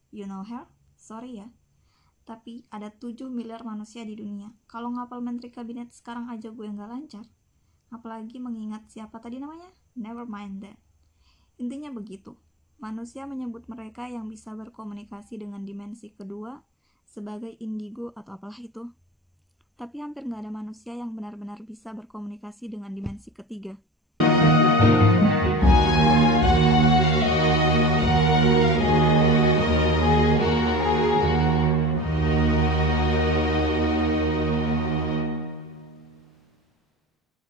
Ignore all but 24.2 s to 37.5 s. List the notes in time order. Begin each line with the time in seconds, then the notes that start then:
Already playing: D#3 A#3 D#4 A#4 D#5 F#5
24.21 D#3
24.39 D#2 D#3 D#4
24.59 D#4 F#4
24.63 D#3
24.80 D#2 F3 D#4 A#4, taiko low-mid
25.01 taiko low-mid
25.22 D#3, taiko high
25.42 D#4 F#4, taiko low
25.62 D#2 A#3 D#4 F#4 G#5, taiko
26.04 F#3 A#3 F4
26.42 D#2 A#3 F#4 F#5, taiko
26.83 A#3 F#4
27.03 F5
27.22 D#2 A#3 F#4 D#5
27.64 A#3 F#4
28.01 D#2 A#3 F#4 A#4 F#5, taiko
28.41 A#3 F#4
28.61 F5
28.80 D#2 A#3 F#4 G#4 D#5
29.20 A#3 F#4
29.60 D#2 A#3 F#4 A#4
30.00 A#3 F#4 G#4
30.39 D#2 A#3 F#4 A#4
30.79 A#3 F#4 G#4
31.20 D#2 A#3 F#4
31.61 A#3 F#4
32.01 D#2 A#3 D#4 F#4 A#4 D#5, taiko